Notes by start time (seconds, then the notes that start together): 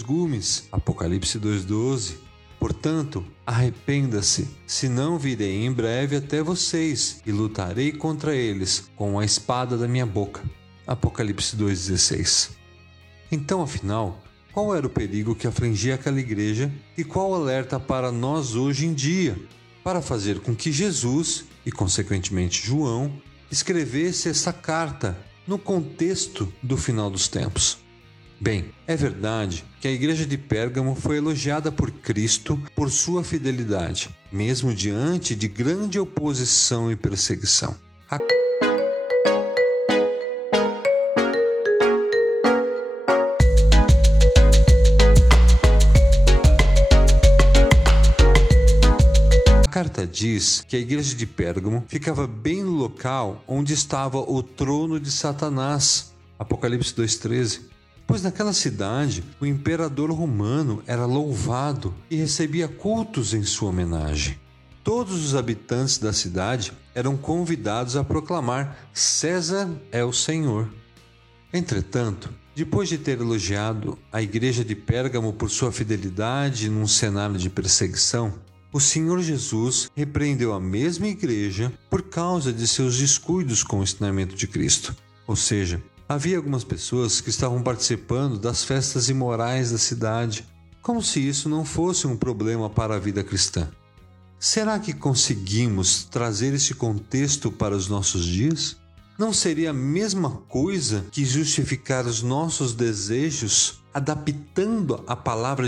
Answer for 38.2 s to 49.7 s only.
38.30 B4
38.61 G#3 B3 D#4 G#4 B4
38.78 C#5
39.10 B4
39.25 G#3 B3 D#4 G#4 C#5
39.57 B4
39.89 G#3 B3 D#4 G#4 B4
40.52 G#3 B3 D#4 G#4 A#4
40.85 C#5
41.16 A#3 C#4 F#4 G#4 A#4
41.34 A#4
41.66 G#4
41.80 A#3 C#4 F#4 G#4 A#4
42.13 A#4
42.44 A#3 C#4 F#4 G#4 A#4 B4
43.08 A#3 C#4 F#4 G#4 A#4 C#5
43.40 G#1 B4, kick, shaker, maracas
43.57 shaker, maracas
43.72 G#3 B3 D#4 G#4 B4, closed hi-hat, maracas, shaker
43.89 G#1 C#5, kick, shaker, maracas
44.04 shaker, maracas
44.21 B4, maracas, shaker
44.35 G#1 G#3 B3 D#4 G#4 B4 C#5, closed hi-hat, maracas, shaker
44.52 maracas, shaker
44.68 G#1 B4, kick, shaker, maracas
44.84 maracas, shaker
44.99 G#3 B3 D#4 G#4 B4, closed hi-hat, shaker, maracas
45.16 A#1, kick, maracas, shaker
45.32 cross-stick, clap, maracas, shaker
45.48 maracas, shaker
45.63 G#1 G#3 B3 D#4 G#4 B4, cross-stick, closed hi-hat, shaker, maracas
45.80 maracas, shaker
45.95 F#1 C#5, kick, shaker, maracas
46.12 maracas, shaker
46.27 A#3 C#4 F#4 G#4 A#4, closed hi-hat, maracas, shaker
46.44 F#1 D#5, kick, high timbale, shaker, maracas
46.59 cross-stick, maracas, shaker
46.76 C#5, maracas, shaker
46.91 F#1 A#3 C#4 F#4 G#4 A#4 D#5, closed hi-hat, maracas, shaker
47.08 maracas, shaker
47.23 F#1 C#5, shaker, maracas
47.39 cross-stick, shaker, maracas
47.55 A#3 C#4 F#4 G#4 A#4 C#5, closed hi-hat, shaker, maracas
47.71 G#1, kick, cross-stick, maracas, shaker
47.87 cross-stick, clap, shaker, maracas
48.03 maracas, shaker
48.18 F#1 A#3 C#4 F#4 G#4 A#4, closed hi-hat, high timbale, shaker, maracas
48.35 cross-stick, shaker, maracas
48.50 G#1 B4, kick, shaker, maracas
48.67 shaker, maracas
48.82 G#3 B3 D#4 G#4 B4, closed hi-hat, maracas, shaker
48.99 G#1 C#5, kick, shaker, maracas
49.15 shaker, maracas
49.31 B4, maracas, shaker
49.46 G#1 G#3 B3 D#4 G#4 B4 C#5, closed hi-hat, maracas, shaker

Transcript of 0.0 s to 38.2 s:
gumes. Apocalipse 2:12. Portanto, arrependa-se, senão virei em breve até vocês e lutarei contra eles com a espada da minha boca. Apocalipse 2:16. Então, afinal, qual era o perigo que afligia aquela igreja e qual alerta para nós hoje em dia, para fazer com que Jesus e, consequentemente, João escrevesse essa carta no contexto do final dos tempos. Bem, é verdade que a igreja de Pérgamo foi elogiada por Cristo por sua fidelidade, mesmo diante de grande oposição e perseguição. A